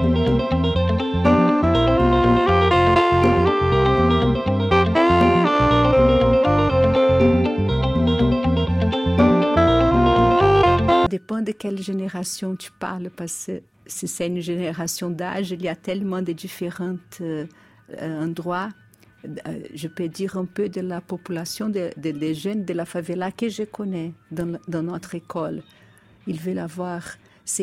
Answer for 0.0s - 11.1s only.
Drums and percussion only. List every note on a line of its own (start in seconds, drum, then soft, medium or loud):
0.04 muted conga soft
0.04 high conga medium
0.27 high conga medium
0.76 muted conga soft
1.25 high conga loud
1.51 muted conga soft
1.77 muted conga soft
2.00 muted conga soft
2.00 high conga medium
2.24 high conga medium
2.74 muted conga soft
3.24 high conga loud
3.49 muted conga soft
3.73 muted conga soft
3.97 muted conga soft
3.97 high conga medium
4.23 high conga medium
4.72 muted conga soft
5.21 high conga loud
5.46 muted conga soft
5.71 muted conga soft
5.98 muted conga soft
5.98 high conga medium
6.21 high conga medium
6.72 muted conga soft
7.21 high conga loud
7.46 muted conga soft
7.72 muted conga soft
7.96 muted conga soft
7.96 high conga medium
8.20 high conga medium
8.70 muted conga soft
9.19 high conga loud
9.44 muted conga soft
9.68 muted conga soft
9.94 muted conga soft
9.94 high conga medium
10.19 high conga medium
10.67 muted conga soft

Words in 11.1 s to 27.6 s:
dépend de quelle génération tu parles, parce que si c'est une génération d'âge, il y a tellement de différents euh, endroits. Euh, je peux dire un peu de la population des de, de jeunes de la favela que je connais dans, dans notre école. Ils veulent avoir ce